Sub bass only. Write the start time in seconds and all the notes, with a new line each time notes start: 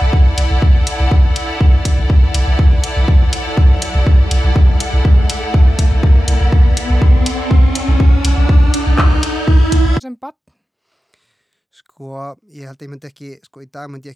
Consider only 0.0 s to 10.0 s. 0.01 B1
0.38 B1
0.51 B1
0.75 B1
1.00 B1
1.24 B1
1.98 B1
2.34 B1
2.47 B1
2.72 B1
2.96 B1
3.21 B1
3.95 B1
4.31 B1
4.44 B1
4.69 B1
4.93 B1
5.18 B1
5.92 B1
6.28 B1
6.41 B1
6.65 B1
6.90 B1
7.15 B1
7.88 B1
8.25 B1
8.37 B1
8.62 B1
8.87 B1
9.11 B1
9.85 B1